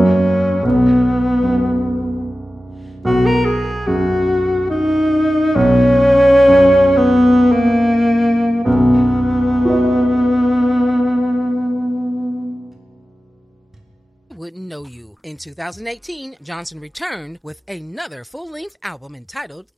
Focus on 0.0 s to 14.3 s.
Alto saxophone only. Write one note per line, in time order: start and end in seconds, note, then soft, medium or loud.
0.00 0.64 C#4 medium
0.65 2.22 B3 medium
3.05 3.27 F#4 loud
3.26 3.46 A#4 medium
3.44 3.88 G#4 medium
3.86 4.69 F#4 medium
4.70 5.57 D#4 medium
5.55 6.98 C#4 loud
6.97 7.53 B3 loud
7.52 8.63 A#3 medium
8.64 12.67 B3 medium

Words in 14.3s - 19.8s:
Wouldn't Know You. In 2018, Johnson returned with another full length album entitled